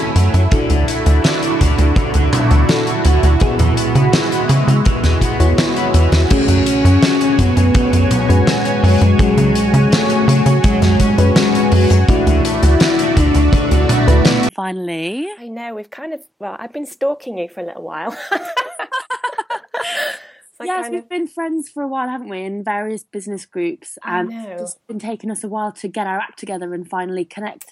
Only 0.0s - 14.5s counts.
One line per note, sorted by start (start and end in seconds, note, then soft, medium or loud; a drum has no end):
0.00 0.48 A3 medium
0.00 6.26 E4 medium
0.00 0.48 G#5 medium
0.16 0.30 F#2 medium
0.16 0.29 F#3 medium
0.16 closed hi-hat loud
0.34 0.48 F#2 medium
0.34 0.39 F#3 medium
0.34 closed hi-hat medium
0.52 0.66 D3 medium
0.52 2.65 D4 medium
0.52 3.38 D4 medium
0.52 2.65 E4 medium
0.52 2.65 F#4 medium
0.52 6.26 F#4 medium
0.52 2.65 A4 medium
0.52 kick loud
0.52 closed hi-hat medium
0.70 0.84 D2 medium
0.70 0.84 D3 medium
0.70 closed hi-hat medium
0.88 1.02 A3 medium
0.88 closed hi-hat loud
1.06 1.20 D2 medium
1.06 1.15 A3 medium
1.06 closed hi-hat medium
1.24 1.33 D3 medium
1.24 snare loud
1.24 closed hi-hat medium
1.42 1.51 A3 loud
1.42 closed hi-hat medium
1.60 1.75 D2 medium
1.60 1.74 D3 medium
1.60 kick medium
1.60 closed hi-hat medium
1.78 1.92 D2 medium
1.78 1.84 D3 medium
1.78 closed hi-hat soft
1.96 2.10 D3 medium
1.96 kick loud
1.96 closed hi-hat medium
2.14 2.29 D2 medium
2.14 2.28 D3 medium
2.14 closed hi-hat medium
2.33 2.46 A3 medium
2.33 closed hi-hat loud
2.33 mid tom loud
2.51 2.65 D2 medium
2.51 2.60 A3 medium
2.51 closed hi-hat soft
2.69 2.78 D3 medium
2.69 2.85 D4 loud
2.69 2.85 E4 medium
2.69 2.85 F#4 medium
2.69 2.85 A4 loud
2.69 snare loud
2.69 closed hi-hat medium
2.87 2.96 A3 loud
2.87 closed hi-hat medium
3.05 3.19 D2 loud
3.05 3.19 D3 medium
3.05 closed hi-hat medium
3.23 3.37 D2 medium
3.23 3.29 D3 medium
3.23 closed hi-hat medium
3.40 3.55 E3 medium
3.40 6.27 G#3 medium
3.40 5.36 B3 medium
3.40 5.36 E4 medium
3.40 5.36 F#4 medium
3.40 5.36 G#4 medium
3.40 kick loud
3.40 closed hi-hat medium
3.59 3.73 E2 medium
3.59 3.73 E3 medium
3.59 closed hi-hat medium
3.59 mid tom medium
3.77 3.91 B3 medium
3.77 closed hi-hat loud
3.95 4.09 C#3 medium
3.95 4.05 B3 medium
3.95 closed hi-hat medium
4.13 4.23 E3 medium
4.13 snare loud
4.13 closed hi-hat medium
4.32 4.41 B3 loud
4.32 closed hi-hat medium
4.49 4.63 C#3 medium
4.49 4.63 E3 medium
4.49 closed hi-hat medium
4.67 4.81 C#3 medium
4.67 4.73 E3 medium
4.67 closed hi-hat medium
4.85 4.99 E3 medium
4.85 kick loud
4.85 closed hi-hat medium
5.04 5.18 E2 medium
5.04 5.17 E3 medium
5.04 snare soft
5.04 closed hi-hat medium
5.21 5.36 B3 medium
5.21 kick medium
5.21 closed hi-hat medium
5.40 5.54 E2 medium
5.40 6.26 B3 loud
5.40 5.49 B3 medium
5.40 6.26 E4 medium
5.40 6.26 F#4 medium
5.40 6.26 C#5 loud
5.40 closed hi-hat medium
5.58 5.67 E3 medium
5.58 snare loud
5.58 closed hi-hat medium
5.76 5.85 B3 loud
5.76 closed hi-hat medium
5.94 6.08 E2 medium
5.94 6.08 E3 medium
5.94 closed hi-hat medium
6.12 6.26 E2 medium
6.12 6.18 E3 medium
6.12 snare medium
6.12 closed hi-hat medium
6.30 6.44 F#3 medium
6.30 8.26 A3 medium
6.30 7.40 C#4 loud
6.30 8.26 C#4 medium
6.30 14.49 F#4 medium
6.30 8.26 F#4 medium
6.30 8.26 G#4 medium
6.30 12.05 C#5 medium
6.30 12.05 G#5 medium
6.30 kick loud
6.30 closed hi-hat medium
6.30 crash loud
6.48 6.62 F#2 medium
6.48 6.62 F#3 medium
6.48 closed hi-hat medium
6.66 6.80 C#4 medium
6.66 closed hi-hat loud
6.84 6.98 F#2 medium
6.84 6.94 C#4 medium
6.84 closed hi-hat medium
7.03 7.12 F#3 medium
7.03 snare loud
7.03 closed hi-hat medium
7.21 7.30 C#4 loud
7.21 closed hi-hat medium
7.39 7.53 F#2 loud
7.39 7.52 F#3 medium
7.39 8.33 B3 loud
7.39 kick medium
7.39 closed hi-hat medium
7.57 7.71 F#2 medium
7.57 7.62 F#3 medium
7.57 closed hi-hat medium
7.75 7.88 F#3 medium
7.75 kick loud
7.75 closed hi-hat medium
7.93 8.07 F#2 medium
7.93 8.07 F#3 medium
7.93 closed hi-hat medium
8.11 8.25 C#4 medium
8.11 closed hi-hat loud
8.11 mid tom medium
8.29 8.43 F#2 medium
8.29 9.15 G#3 loud
8.29 8.38 C#4 medium
8.29 9.15 C#4 medium
8.29 9.15 F#4 medium
8.29 9.15 B4 loud
8.29 closed hi-hat medium
8.47 8.56 F#3 medium
8.47 9.93 G#3 loud
8.47 snare loud
8.47 closed hi-hat medium
8.65 8.74 C#4 loud
8.65 closed hi-hat medium
8.83 8.97 F#2 loud
8.83 8.97 F#3 medium
8.83 open hi-hat medium
9.01 9.15 F#2 medium
9.01 9.07 F#3 medium
9.01 closed hi-hat medium
9.19 9.33 F#3 medium
9.19 11.15 F#3 medium
9.19 11.15 C#4 medium
9.19 11.15 F#4 medium
9.19 11.15 G#4 medium
9.19 kick loud
9.19 closed hi-hat medium
9.37 9.51 C#3 medium
9.37 9.51 F#3 medium
9.37 closed hi-hat medium
9.55 9.69 C#4 medium
9.55 closed hi-hat loud
9.74 9.87 C#3 medium
9.74 9.83 C#4 medium
9.74 closed hi-hat medium
9.92 10.01 F#3 medium
9.92 10.55 A3 loud
9.92 snare loud
9.92 closed hi-hat medium
10.10 10.19 C#4 loud
10.10 closed hi-hat medium
10.28 10.42 C#3 medium
10.28 10.42 F#3 medium
10.28 closed hi-hat loud
10.46 10.60 C#3 medium
10.46 10.51 F#3 medium
10.46 closed hi-hat medium
10.64 10.78 F#3 medium
10.64 11.27 G#3 loud
10.64 kick loud
10.64 closed hi-hat medium
10.82 10.96 F#2 medium
10.82 10.96 F#3 medium
10.82 snare soft
10.82 closed hi-hat medium
11.00 11.14 C#4 medium
11.00 kick medium
11.00 closed hi-hat loud
11.18 11.32 F#2 medium
11.18 12.04 G#3 loud
11.18 11.27 C#4 medium
11.18 12.04 C#4 loud
11.18 12.04 F#4 medium
11.18 12.04 B4 loud
11.18 closed hi-hat medium
11.36 11.45 F#3 medium
11.36 12.00 G#3 medium
11.36 snare loud
11.36 closed hi-hat medium
11.54 11.63 C#4 loud
11.54 closed hi-hat medium
11.72 11.86 F#2 loud
11.72 11.86 F#3 medium
11.72 open hi-hat medium
11.90 12.04 F#2 medium
11.90 11.96 F#3 medium
11.90 closed hi-hat medium
12.09 12.22 D3 medium
12.09 14.04 A3 medium
12.09 14.04 D4 medium
12.09 13.18 E4 loud
12.09 14.04 E4 medium
12.09 14.04 F#4 medium
12.09 14.49 D5 medium
12.09 14.49 E5 medium
12.09 kick loud
12.09 closed hi-hat medium
12.27 12.41 D2 medium
12.27 12.40 D3 medium
12.27 closed hi-hat medium
12.45 12.58 A3 medium
12.45 closed hi-hat loud
12.63 12.77 D2 medium
12.63 12.72 A3 medium
12.63 closed hi-hat medium
12.80 12.90 D3 medium
12.80 snare loud
12.80 closed hi-hat medium
12.99 13.08 A3 loud
12.99 closed hi-hat medium
13.17 13.31 D2 loud
13.17 13.31 D3 medium
13.17 14.11 D4 loud
13.17 kick medium
13.17 closed hi-hat medium
13.35 13.49 D2 medium
13.35 13.41 D3 medium
13.35 closed hi-hat medium
13.53 13.67 D3 medium
13.53 kick loud
13.53 closed hi-hat medium
13.71 13.85 D2 medium
13.71 13.85 D3 medium
13.71 closed hi-hat medium
13.89 14.03 A3 medium
13.89 closed hi-hat loud
13.89 mid tom medium
14.07 14.21 D2 medium
14.07 14.16 A3 medium
14.07 14.49 A3 loud
14.07 14.49 D4 medium
14.07 14.49 E4 medium
14.07 14.49 B4 loud
14.07 closed hi-hat medium
14.25 14.35 D3 medium
14.25 14.49 B3 loud
14.25 snare loud
14.25 closed hi-hat medium
14.43 14.49 A3 loud
14.43 closed hi-hat medium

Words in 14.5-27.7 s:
finally. I know, we've kind of, well, I've been stalking you for a little while. yes, we've of... been friends for a while, haven't we, in various business groups, and it's been taking us a while to get our act together and finally connect